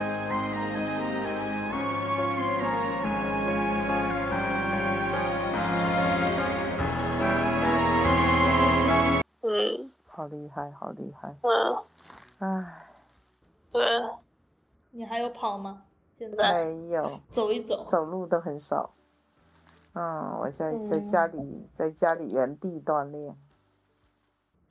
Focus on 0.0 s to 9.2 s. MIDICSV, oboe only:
0, 0, Header, 1, 2, 480
1, 0, Start_track
1, 0, Tempo, 896861
1, 406, Tempo, 958466
1, 886, Time_signature, 12, 3, 24, 8
1, 886, Tempo, 875912
1, 1846, Tempo, 829876
1, 5171, End_track
2, 0, Start_track
2, 0, Title_t, "Oboe"
2, 0, Program_c, 0, 68
2, 0, Note_on_c, 0, 80, 73
2, 166, Note_on_c, 0, 84, 75
2, 174, Note_off_c, 0, 80, 0
2, 285, Note_on_c, 0, 82, 65
2, 293, Note_off_c, 0, 84, 0
2, 401, Note_on_c, 0, 80, 70
2, 409, Note_off_c, 0, 82, 0
2, 523, Note_off_c, 0, 80, 0
2, 530, Note_on_c, 0, 82, 61
2, 651, Note_on_c, 0, 80, 68
2, 659, Note_off_c, 0, 82, 0
2, 887, Note_on_c, 0, 85, 84
2, 895, Note_off_c, 0, 80, 0
2, 1250, Note_on_c, 0, 84, 73
2, 1258, Note_off_c, 0, 85, 0
2, 1370, Note_on_c, 0, 82, 75
2, 1378, Note_off_c, 0, 84, 0
2, 1610, Note_on_c, 0, 80, 80
2, 1619, Note_off_c, 0, 82, 0
2, 2214, Note_on_c, 0, 77, 74
2, 2223, Note_off_c, 0, 80, 0
2, 2334, Note_on_c, 0, 79, 89
2, 2343, Note_off_c, 0, 77, 0
2, 2901, Note_off_c, 0, 79, 0
2, 3056, Note_on_c, 0, 77, 96
2, 3746, Note_off_c, 0, 77, 0
2, 4016, Note_on_c, 0, 79, 98
2, 4141, Note_on_c, 0, 80, 83
2, 4150, Note_off_c, 0, 79, 0
2, 4259, Note_on_c, 0, 82, 104
2, 4268, Note_off_c, 0, 80, 0
2, 4496, Note_on_c, 0, 84, 112
2, 4504, Note_off_c, 0, 82, 0
2, 4977, Note_on_c, 0, 85, 110
2, 4985, Note_off_c, 0, 84, 0
2, 5171, Note_off_c, 0, 85, 0
2, 5171, End_track
0, 0, End_of_file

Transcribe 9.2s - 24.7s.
嗯，好厉害，好厉害，嗯，唉，对，你还有跑吗？现在没有，走一走，走路都很少，嗯，我现在在家里，在家里原地锻炼。